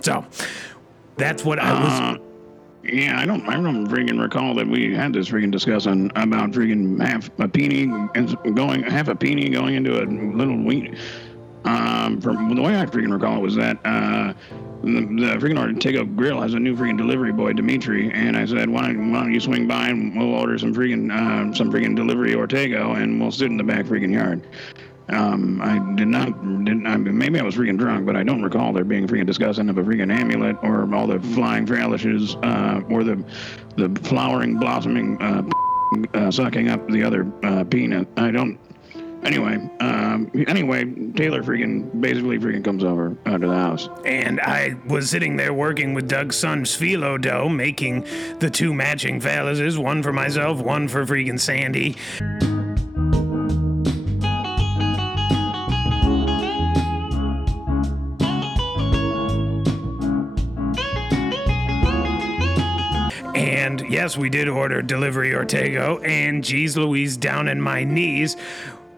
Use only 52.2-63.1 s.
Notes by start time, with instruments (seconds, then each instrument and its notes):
Already playing: fingered electric bass G#1, clean electric guitar G#3, reed electric piano G#3 B3 D#4 G4
52.39 clean electric guitar G#2 D#3 B3 D#4, fingered electric bass G#2, snare, closed hi-hat, tambourine
52.60 muted clean electric guitar stroke
52.76 muted clean electric guitar stroke, kick, closed hi-hat
52.95 fingered electric bass D#2, clean electric guitar D#3 B3 D#4
53.12 reed electric piano G#3 B3 D#4 A#4, kick, closed hi-hat
53.32 clean electric guitar G#2 D#3 B3 D#4
53.49 fingered electric bass D#2, muted clean electric guitar stroke, closed hi-hat
53.68 muted clean electric guitar stroke
53.85 snare, closed hi-hat, tambourine
54.04 fingered electric bass G1, muted clean electric guitar stroke, snare
54.19 clean electric guitar G#2 D#3 B3 D#4, closed hi-hat
54.24 clean electric guitar G#4
54.41 clean electric guitar F#4, muted clean electric guitar stroke
54.57 fingered electric bass G1, clean electric guitar G#4, muted clean electric guitar stroke, kick, closed hi-hat
54.76 clean electric guitar G#2 D#3 B3 D#4
54.80 clean electric guitar G#4
54.94 muted clean electric guitar stroke, closed hi-hat
54.98 clean electric guitar F#4
55.14 fingered electric bass G1, clean electric guitar G#4
55.29 clean electric guitar G#2 D#3 B3 D#4, snare, closed hi-hat, tambourine
55.34 clean electric guitar G#4
55.48 muted clean electric guitar stroke
55.54 clean electric guitar F#4
55.66 fingered electric bass B1, muted clean electric guitar stroke, snare
55.72 clean electric guitar G#4
55.84 fingered electric bass C#2, clean electric guitar D#3 B3 D#4, floor tom
55.91 clean electric guitar G#4
56.01 fingered electric bass C#2, clean electric guitar C#3 G#3 C#4 E4, reed electric piano G#3 C#4 E4 G#4, kick, closed hi-hat
56.07 clean electric guitar F#4
56.21 clean electric guitar C#3 G#3 C#4 E4
56.28 clean electric guitar G#4
56.38 muted clean electric guitar stroke, closed hi-hat
56.43 clean electric guitar G#4
56.58 fingered electric bass E2, muted clean electric guitar stroke
56.75 snare, closed hi-hat, tambourine
56.96 muted clean electric guitar stroke
57.11 fingered electric bass C#2, clean electric guitar C#3 G#3 C#4 E4, closed hi-hat
57.31 muted clean electric guitar stroke
57.47 muted clean electric guitar stroke, kick, closed hi-hat
57.67 fingered electric bass C#2, clean electric guitar C#3 G#3 C#4 E4
57.83 muted clean electric guitar stroke, closed hi-hat
58.19 clean electric guitar C#3 G#3 C#4 E4, fingered electric bass C#3, snare, closed hi-hat, tambourine
58.23 clean electric guitar F#4
58.39 clean electric guitar G#4, muted clean electric guitar stroke
58.55 muted clean electric guitar stroke, kick, closed hi-hat
58.59 clean electric guitar B4
58.75 fingered electric bass G#1, clean electric guitar G#3 C#4 E4, snare
58.79 clean electric guitar C#5
58.92 reed electric piano G#3 C#4 E4 A#4, clean electric guitar C#5, kick, closed hi-hat
59.11 clean electric guitar C#3 G#3 C#4 E4
59.27 fingered electric bass G#1, muted clean electric guitar stroke, closed hi-hat
59.47 muted clean electric guitar stroke
59.65 snare, closed hi-hat, tambourine
59.83 fingered electric bass A#1, muted clean electric guitar stroke
59.99 clean electric guitar C#3 G#3 C#4 E4, closed hi-hat
60.20 muted clean electric guitar stroke
60.36 fingered electric bass A#1, muted clean electric guitar stroke, kick, closed hi-hat
60.56 clean electric guitar C#3 G#3 C#4 E4
60.74 muted clean electric guitar stroke, closed hi-hat
60.78 clean electric guitar C#5
60.93 fingered electric bass A#1, clean electric guitar G#4
61.09 clean electric guitar C#3 G#3 C#4 E4 F#4, snare, closed hi-hat, tambourine
61.30 clean electric guitar C#5, muted clean electric guitar stroke
61.46 fingered electric bass B1, clean electric guitar G#4, muted clean electric guitar stroke, kick, closed hi-hat
61.65 clean electric guitar G#3 C#4 E4 G#4
61.82 fingered electric bass D2, clean electric guitar D3 G#3 B3 F4, reed electric piano G#3 B3 E4 F4, kick, closed hi-hat
61.86 clean electric guitar C#5
62.02 clean electric guitar D3 G#3 B3 F4 G#4
62.18 clean electric guitar G#4, muted clean electric guitar stroke, closed hi-hat
62.38 fingered electric bass F2, clean electric guitar C#5, muted clean electric guitar stroke
62.56 clean electric guitar G#4, snare, closed hi-hat, tambourine
62.74 muted clean electric guitar stroke, snare
62.78 clean electric guitar G#4
62.91 fingered electric bass D2, clean electric guitar D3 G#3 B3 F4, closed hi-hat
62.95 clean electric guitar G#4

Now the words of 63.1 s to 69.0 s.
And yes, we did order delivery Ortego. And geez Louise, down in my knees,